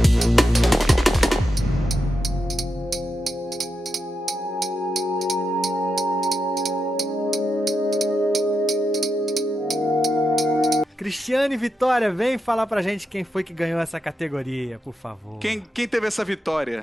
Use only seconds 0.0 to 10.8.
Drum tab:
RD |x---x---x---x---|----------------|----------------|----------------|
HH |xxx-x-xxxxx-xxxx|----------------|----------------|----------------|
TB |--x---x--xx--xx-|--x---x---x--xx-|--x---x--xx--xx-|--x---x---x--xx-|
SD |----o-oooooooooo|----------------|----------------|----------------|
BD |o---------o--o--|----------------|----------------|----------------|

RD |----------------|----------------|----------------|----------------|
HH |----------------|----------------|----------------|----------------|
TB |--x---x--xx--xx-|--x---x---x--xx-|--x---x--xx--xx-|--x---x---x--xx-|
SD |----------------|----------------|----------------|----------------|
BD |----------------|----------------|----------------|----------------|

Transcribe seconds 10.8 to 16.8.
Cristiane Vitória, vem falar pra gente quem foi que ganhou essa categoria, por favor. Quem, quem teve essa vitória?